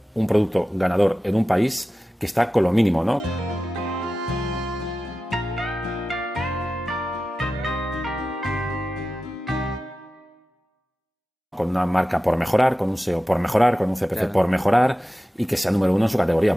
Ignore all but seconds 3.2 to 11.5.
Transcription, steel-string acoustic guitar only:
\new Staff \with { instrumentName = "Steel-string acoustic guitar" } { \time 4/4 \key c \minor \tempo 4 = 115 <f, c f aes c' f'>8 <f aes c' f'>8 <f aes c' f'>8 <f aes c' f'>8 <f, c f aes c' f'>8 <f aes c' f'>8 <f aes c' f'>8 <f aes c' f'>8 | <bes, f bes d' f'>8 <bes d' f'>8 <f bes d' f'>8 <bes d' f'>8 <bes, f bes d' f'>8 <bes d' f'>8 <f bes d' f'>8 <bes d' f'>8 | <c ees c' ees' g'>8 <c' ees' g'>8 <ees c' ees' g'>8 <c' ees' g'>8 <c ees c' ees' g'>8 <c' ees' g'>8 <ees c' ees' g'>8 <c' ees' g'>8 | <c ees c' ees' g'>8 r2. r8 | }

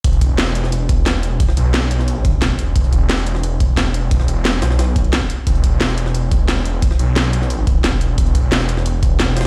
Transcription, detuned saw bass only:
\new Staff \with { instrumentName = "Detuned saw bass" } { \clef bass \time 4/4 \key c \lydian \tempo 4 = 177 e,,2~ e,,8 e,,4. | r8 b,,2~ b,,8 e,,4 | e,,2~ e,,8 e,,4. | e,,4. b,,4. r4 |
e,,2~ e,,8 e,,4. | r8 b,,2~ b,,8 e,,4 | e,,2~ e,,8 e,,4. | }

